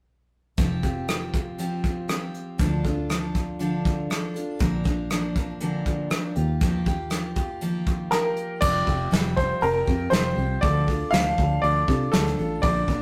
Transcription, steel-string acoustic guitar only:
0.58 F3 C4 F4 G4
0.83 C4 F4 G4
1.09 F3 C4 F4 G4
1.58 F3 C4 F4 G4
2.08 F3 C4 F4 G4
2.58 D3 F3 D4 F4 A4
2.84 D4 F4 A4
3.10 F3 D4 F4 A4
3.59 D3 F3 D4 F4 A4
4.10 F3 D4 F4 A4
4.34 D4 F4 A4
4.59 A#2 D3 F3 A#3 D4 A#4
4.84 F3 A#3 D4 A#4
5.10 F3 A#3 D4 A#4
5.36 F3 A#3 D4 A#4
5.60 A#2 D3 F3 A#3 D4 A#4
6.10 F3 A#3 D4 A#4
6.35 A#3 F4 G4
6.61 D#3 F3 A#3 F4 G4
6.86 A#3 F4 G4
7.10 F3 A#3 F4 G4
7.36 A#3 F4 G4
7.61 D#3 F3 A#3 F4 G4
8.11 F3 A#3 F4 G4
8.61 F3 G3 C4 F4 G4
8.86 C4 F4 G4
9.11 F3 G3 C4 F4 G4
9.61 G3 C4 F4 G4
9.86 C4 F4 G4
10.11 F3 G3 C4 F4 G4
10.36 C4 F4 G4
10.62 D3 F3 D4 F4 A4
10.87 D4 F4 A4
11.12 D3 F3 D4 F4 A4
11.64 F3 D4 F4 A4
11.88 D4 F4 A4
12.12 D3 F3 D4 F4 A4
12.39 D4 F4 A4
12.62 A#2 D3 F3 A#3 D4 A#4
12.88 F3 A#3 D4 A#4

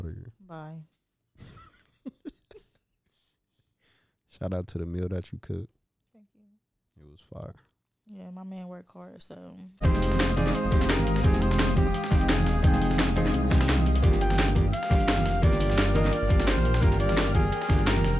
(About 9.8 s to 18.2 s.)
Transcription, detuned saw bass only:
9.85 F1
10.64 F1
10.72 F1
10.99 G#1
11.24 F1
12.12 F1
12.46 D#1
12.64 F1
13.34 C2
13.69 C2
14.04 G1
14.91 G1
15.26 F1
15.43 G1
16.22 G1
16.30 G1
16.57 A#1
16.83 G1
17.70 G1
18.05 F1

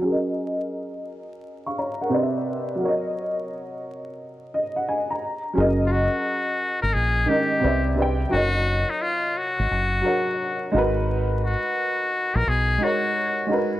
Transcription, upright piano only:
0.00 F#3 C#4
0.05 G#4 A#4
0.12 D#5
1.66 F5 C#6
1.78 C#5 A#5
2.01 A#4 F#5
2.09 C3 C4 B4
2.14 D5 D#5
2.22 E5
2.76 F#3 F#4
2.82 A#4 C#5
2.88 D#5
4.54 D#5
4.76 F#5
4.89 G#5
5.10 A#5
5.53 F#3 C#4 G#4
5.58 A#4 D#5
7.26 D#3 G#3 C#4
7.30 A#4 D#5
7.60 C3 C4 B4
7.65 D5 E5
7.95 C3 C4 B4
8.00 D5 G5
8.29 F#3 D#4 A#4
8.34 C#5 D#5
10.01 F#3 F#4 A#4
10.06 C#5 F#5
10.72 G#3 D#4 F#4
10.76 A#4 B4
12.78 G#3 D#4 F#4
12.83 A#4 C#5
13.47 G#3 D#4 F#4
13.51 A#4 B4

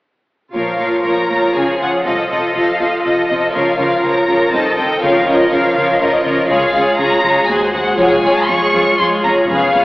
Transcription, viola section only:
0.54 F3 F4
0.79 F3 F4
1.04 F3 F4
1.29 F3 F4
1.54 F3 F4
1.79 F3 F4
2.05 F3 F4
2.30 F3 F4
2.55 F3 F4
2.79 F3 F4
3.03 F3 F4
3.28 F3 F4
3.53 F3 F4
3.78 F3 F4
4.01 F3 F4
4.27 F3 F4
4.52 D#3 C4
4.76 D#3 C4
5.02 F3 F4
5.27 F3 F4
5.51 F3 F4
5.77 F3 F4
6.01 F3 F4
6.24 F3 F4
6.49 G#3 F4
6.73 G#3 F4
6.98 G#3 F4
7.23 G#3 F4
7.48 G#3 F#4
7.73 G#3 F#4
7.97 G#3 F4
8.23 G#3 F4
8.49 G#3 F4
8.73 G#3 F4
8.98 G#3 F4
9.24 G#3 F4
9.48 B3 C#4
9.74 B3 C#4

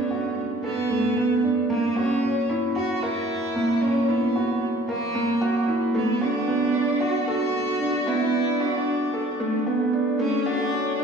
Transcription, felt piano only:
Already playing: A3 B3 D4 F#4 A4
0.11 F#4
0.64 A4
0.90 A3
1.17 B3
1.43 D4
1.70 A#3
1.96 F#4
2.23 C#4
2.49 E4
2.76 F#4
3.03 A#4
3.55 A#3
3.82 C#4
4.09 E4
4.36 F#4
4.89 A#4
5.15 A#3
5.41 F#4
5.68 E4
5.95 A3
6.21 F#4
6.48 B3
6.74 D4
7.01 F#4
7.27 A4
7.81 D4
8.07 B3
8.33 D4
8.60 F#4
9.14 A4
9.40 A3
9.66 B3
9.93 D4
10.19 A3
10.46 F#4
10.73 C#4
10.99 D4

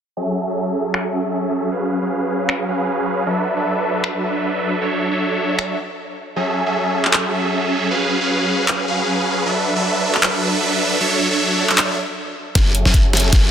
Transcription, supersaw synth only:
0.17 F#3 C#4 G#4 A4 E5
0.47 F#3 C#4 G#4 A4 E5
1.72 F#3 C#4 G#4 B4 F5
2.02 F#3 C#4 G#4 B4 F5
2.68 F#3 C#4 G#4 B4 F5
3.26 F#3 D4 A4 B4 E5
3.57 F#3 D4 A4 B4 E5
4.81 F#3 D4 A4 C#5 E5
5.11 F#3 D4 A4 C#5 E5
6.36 F#3 C#4 G#4 A4 E5
6.66 F#3 C#4 G#4 A4 E5
7.91 F#3 C#4 G#4 B4 F5
8.21 F#3 C#4 G#4 B4 F5
8.88 F#3 C#4 G#4 B4 F5
9.46 F#3 D4 A4 B4 E5
9.76 F#3 D4 A4 B4 E5
11.01 F#3 D4 A4 C#5 E5
11.31 F#3 D4 A4 C#5 E5
12.55 F#3 C#4 G#4 A4 E5
12.86 F#3 C#4 G#4 A4 E5

